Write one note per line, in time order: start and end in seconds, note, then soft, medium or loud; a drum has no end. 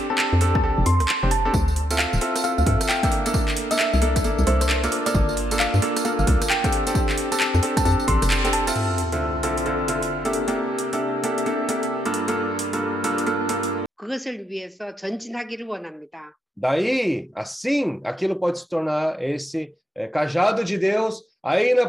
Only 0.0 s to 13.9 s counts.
0.10 0.39 C4 medium
0.10 0.39 D4 medium
0.10 0.39 G4 medium
0.10 0.39 A4 medium
0.10 0.15 A5 medium
0.18 0.27 A5 medium
0.18 clap loud
0.33 0.65 F2 medium
0.33 cross-stick soft
0.41 0.62 C4 medium
0.41 0.61 D4 medium
0.41 0.61 G4 medium
0.41 0.61 A4 medium
0.41 open hi-hat loud
0.55 0.60 A5 medium
0.55 kick loud
0.55 cross-stick medium
0.63 0.74 C2 medium
0.63 0.84 C4 medium
0.63 0.84 D4 medium
0.63 0.84 G4 medium
0.63 0.84 A4 medium
0.63 0.73 A5 medium
0.78 0.84 F1 medium
0.86 1.02 F2 medium
0.86 1.05 C6 medium
0.86 open hi-hat loud
1.00 1.06 C2 medium
1.00 cross-stick medium
1.00 open hi-hat medium
1.09 clap loud
1.23 1.50 F1 medium
1.23 1.28 C4 medium
1.23 1.28 D4 medium
1.23 1.28 G4 medium
1.23 1.28 C5 medium
1.31 1.40 A5 medium
1.31 open hi-hat medium
1.45 1.50 C4 medium
1.45 1.50 D4 medium
1.45 1.50 G4 medium
1.45 1.50 A4 medium
1.45 1.51 A5 medium
1.54 2.07 D2 loud
1.54 kick loud
1.54 tambourine medium
1.68 tambourine soft
1.76 open hi-hat medium
1.91 2.19 C4 medium
1.91 2.19 E4 medium
1.91 2.19 F4 medium
1.91 2.19 A4 medium
1.91 closed hi-hat medium
1.91 tambourine medium
1.99 2.17 F5 medium
1.99 clap loud
1.99 tambourine medium
2.13 2.19 D1 medium
2.13 cross-stick soft
2.13 tambourine soft
2.21 2.42 C4 medium
2.21 2.42 E4 medium
2.21 2.42 F4 medium
2.21 2.42 A4 medium
2.21 open hi-hat loud
2.36 cross-stick medium
2.36 closed hi-hat medium
2.36 tambourine medium
2.44 2.64 C4 medium
2.44 2.64 E4 medium
2.44 2.64 F4 medium
2.44 2.64 A4 medium
2.44 2.53 F5 medium
2.44 closed hi-hat soft
2.44 tambourine soft
2.58 2.64 D2 medium
2.58 2.63 F5 medium
2.58 tambourine soft
2.66 2.77 G2 medium
2.66 3.00 C4 medium
2.66 3.00 E4 medium
2.66 3.00 F4 medium
2.66 3.00 A4 medium
2.66 kick loud
2.66 open hi-hat loud
2.81 cross-stick medium
2.81 closed hi-hat medium
2.81 tambourine medium
2.89 2.98 G5 medium
2.89 clap loud
2.89 tambourine medium
3.03 3.22 A#3 medium
3.03 3.22 D4 medium
3.03 3.22 E4 medium
3.03 3.22 A4 medium
3.03 3.08 G5 medium
3.03 kick loud
3.03 closed hi-hat medium
3.03 tambourine soft
3.12 open hi-hat medium
3.26 3.68 A#3 medium
3.26 3.68 D4 medium
3.26 3.67 E4 medium
3.26 3.68 A4 medium
3.26 closed hi-hat medium
3.26 tambourine medium
3.34 kick loud
3.34 tambourine medium
3.48 clap medium
3.48 tambourine soft
3.57 open hi-hat loud
3.71 4.00 A#3 medium
3.71 4.00 D4 medium
3.71 4.00 E4 medium
3.71 4.00 A4 medium
3.71 3.78 E5 medium
3.71 closed hi-hat medium
3.71 tambourine medium
3.79 3.88 E5 medium
3.79 clap loud
3.79 tambourine medium
3.93 4.26 C2 medium
3.93 3.99 E5 medium
3.93 cross-stick soft
3.93 tambourine soft
4.02 4.22 A#3 medium
4.02 4.22 D4 medium
4.02 4.22 E4 medium
4.02 4.22 A4 loud
4.02 open hi-hat loud
4.16 kick loud
4.16 cross-stick medium
4.16 closed hi-hat medium
4.16 tambourine medium
4.24 4.35 G1 medium
4.24 4.45 A#3 medium
4.24 4.45 D4 medium
4.24 4.45 E4 medium
4.24 4.45 A4 medium
4.24 closed hi-hat soft
4.24 tambourine medium
4.39 4.45 C2 medium
4.39 tambourine soft
4.47 4.88 C2 loud
4.47 4.80 A#3 medium
4.47 4.80 D4 medium
4.47 4.80 E4 medium
4.47 4.80 A4 medium
4.47 4.56 C5 medium
4.47 open hi-hat loud
4.61 4.66 C5 medium
4.61 cross-stick medium
4.61 closed hi-hat medium
4.61 tambourine medium
4.69 clap loud
4.69 tambourine medium
4.84 5.03 A#3 medium
4.84 5.03 D4 medium
4.84 5.03 F4 medium
4.84 5.03 A4 loud
4.84 closed hi-hat medium
4.84 tambourine soft
4.92 open hi-hat loud
5.06 5.48 A#3 medium
5.06 5.48 D4 medium
5.06 5.48 F4 medium
5.06 5.48 A4 medium
5.06 5.68 D5 medium
5.06 closed hi-hat medium
5.06 tambourine medium
5.15 5.68 G1 loud
5.15 kick loud
5.15 tambourine medium
5.29 tambourine soft
5.37 open hi-hat loud
5.51 5.80 A#3 medium
5.51 5.80 D4 medium
5.51 5.80 F4 medium
5.51 5.80 A4 medium
5.51 closed hi-hat medium
5.51 tambourine medium
5.60 5.78 F5 medium
5.60 clap loud
5.60 tambourine medium
5.74 5.80 G2 medium
5.74 cross-stick soft
5.74 tambourine soft
5.82 6.03 A#3 medium
5.82 6.03 D4 medium
5.82 6.03 F4 medium
5.82 6.03 A4 medium
5.82 open hi-hat loud
5.96 cross-stick medium
5.96 closed hi-hat medium
5.96 tambourine medium
6.05 6.25 A#3 medium
6.05 6.25 D4 medium
6.05 6.25 F4 medium
6.05 6.25 A4 medium
6.05 6.14 F5 medium
6.05 closed hi-hat soft
6.05 tambourine medium
6.19 6.25 G1 medium
6.19 6.24 F5 medium
6.19 tambourine soft
6.27 6.38 C2 loud
6.27 6.61 A#3 medium
6.27 6.61 D4 medium
6.27 6.61 F4 medium
6.27 6.61 A4 medium
6.27 kick loud
6.27 open hi-hat loud
6.42 cross-stick medium
6.42 closed hi-hat medium
6.42 tambourine medium
6.50 6.59 G5 medium
6.50 clap loud
6.50 tambourine soft
6.64 6.83 C4 medium
6.64 6.83 D4 medium
6.64 6.83 G4 medium
6.64 6.83 A4 medium
6.64 6.70 G5 medium
6.64 kick loud
6.64 closed hi-hat medium
6.64 tambourine soft
6.72 open hi-hat loud
6.87 7.28 C4 medium
6.87 7.28 D4 medium
6.87 7.28 G4 medium
6.87 7.28 A4 medium
6.87 closed hi-hat medium
6.87 tambourine medium
6.95 kick loud
6.95 tambourine medium
7.09 clap medium
7.09 tambourine soft
7.18 open hi-hat loud
7.32 7.61 C4 medium
7.32 7.61 D4 medium
7.32 7.61 G4 medium
7.32 7.61 A4 medium
7.32 7.37 A5 medium
7.32 closed hi-hat medium
7.32 tambourine medium
7.40 7.49 A5 medium
7.40 clap loud
7.40 tambourine soft
7.54 7.60 F2 medium
7.54 cross-stick soft
7.54 tambourine soft
7.63 7.83 C4 medium
7.63 7.83 D4 medium
7.63 7.83 G4 medium
7.63 7.83 A4 medium
7.63 open hi-hat loud
7.77 7.82 A5 medium
7.77 kick loud
7.77 cross-stick medium
7.77 closed hi-hat medium
7.77 tambourine medium
7.85 7.96 F2 loud
7.85 8.06 C4 medium
7.85 8.06 D4 medium
7.85 8.06 G4 medium
7.85 8.06 A4 medium
7.85 7.94 A5 medium
7.85 closed hi-hat soft
7.85 tambourine soft
8.00 tambourine soft
8.08 8.18 A1 loud
8.08 8.41 C4 medium
8.08 8.41 D4 medium
8.08 8.41 G4 medium
8.08 8.41 A4 medium
8.08 8.26 C6 medium
8.08 kick medium
8.08 open hi-hat loud
8.22 8.72 F1 medium
8.22 cross-stick medium
8.22 closed hi-hat medium
8.22 tambourine medium
8.30 clap loud
8.30 tambourine medium
8.45 8.64 C4 medium
8.45 8.64 D4 medium
8.45 8.64 G4 medium
8.45 8.64 A4 medium
8.45 closed hi-hat medium
8.45 tambourine soft
8.53 8.62 A5 medium
8.53 open hi-hat loud
8.67 8.98 C4 medium
8.67 8.98 E4 medium
8.67 8.98 F4 medium
8.67 8.98 A4 loud
8.67 8.73 A5 medium
8.67 closed hi-hat medium
8.67 tambourine medium
8.76 crash medium
8.76 sub drop medium
8.98 open hi-hat medium
9.12 9.41 D3 medium
9.12 9.41 C4 medium
9.12 9.41 E4 medium
9.12 9.41 F4 medium
9.12 9.41 A4 medium
9.12 closed hi-hat medium
9.43 9.64 D3 medium
9.43 9.64 C4 medium
9.43 9.64 E4 medium
9.43 9.64 F4 medium
9.43 9.64 A4 medium
9.43 open hi-hat loud
9.57 closed hi-hat medium
9.66 9.86 D3 medium
9.66 9.86 C4 medium
9.66 9.86 E4 medium
9.66 9.86 F4 medium
9.66 9.86 A4 medium
9.66 closed hi-hat soft
9.88 10.22 D3 medium
9.88 10.22 C4 medium
9.88 10.22 E4 medium
9.88 10.22 F4 medium
9.88 10.22 A4 medium
9.88 open hi-hat loud
10.03 closed hi-hat medium
10.25 10.44 C3 medium
10.25 10.44 A#3 medium
10.25 10.44 D4 medium
10.25 10.44 E4 medium
10.25 10.44 G4 medium
10.25 10.44 A4 medium
10.25 closed hi-hat soft
10.33 open hi-hat loud
10.48 10.89 C3 medium
10.48 10.89 A#3 medium
10.48 10.89 D4 medium
10.48 10.89 E4 medium
10.48 10.89 G4 medium
10.48 10.89 A4 medium
10.48 closed hi-hat medium
10.79 open hi-hat medium
10.93 11.22 C3 medium
10.93 11.22 A#3 medium
10.93 11.22 D4 medium
10.93 11.22 E4 medium
10.93 11.22 G4 medium
10.93 11.22 A4 medium
10.93 closed hi-hat medium
11.24 11.44 C3 medium
11.24 11.44 A#3 medium
11.24 11.44 D4 medium
11.24 11.44 E4 medium
11.24 11.44 G4 medium
11.24 11.44 A4 medium
11.24 open hi-hat loud
11.38 closed hi-hat medium
11.46 11.67 C3 medium
11.46 11.67 A#3 medium
11.46 11.67 D4 medium
11.46 11.67 E4 medium
11.46 11.67 G4 medium
11.46 11.67 A4 medium
11.46 closed hi-hat soft
11.69 12.02 C3 medium
11.69 12.02 A#3 medium
11.69 12.02 D4 medium
11.69 12.02 E4 medium
11.69 12.02 G4 medium
11.69 12.02 A4 medium
11.69 open hi-hat loud
11.83 open hi-hat medium
12.05 12.25 G2 medium
12.05 12.25 A#3 medium
12.05 12.25 D4 medium
12.05 12.25 F4 medium
12.05 12.25 A4 medium
12.05 closed hi-hat soft
12.14 open hi-hat loud
12.28 12.70 G2 medium
12.28 12.70 A#3 medium
12.28 12.70 D4 medium
12.28 12.70 F4 medium
12.28 12.70 A4 medium
12.28 closed hi-hat medium
12.59 open hi-hat medium
12.73 13.02 G2 medium
12.73 13.02 A#3 medium
12.73 13.02 D4 medium
12.73 13.02 F4 medium
12.73 13.02 A4 medium
12.73 closed hi-hat medium
13.04 13.25 G2 medium
13.04 13.25 A#3 medium
13.04 13.25 D4 medium
13.04 13.25 F4 medium
13.04 13.25 A4 medium
13.04 open hi-hat loud
13.18 closed hi-hat medium
13.27 13.47 G2 medium
13.27 13.47 A#3 medium
13.27 13.47 D4 medium
13.27 13.47 F4 medium
13.27 13.47 A4 medium
13.27 closed hi-hat soft
13.49 13.83 G2 medium
13.49 13.83 A#3 medium
13.49 13.83 D4 medium
13.49 13.83 F4 medium
13.49 13.83 A4 medium
13.49 open hi-hat loud
13.63 closed hi-hat medium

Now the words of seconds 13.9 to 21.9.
그것을 위해서 전진하기를 원합니다. Daí, assim, aquilo pode se tornar esse eh, cajado de Deus. Aí, na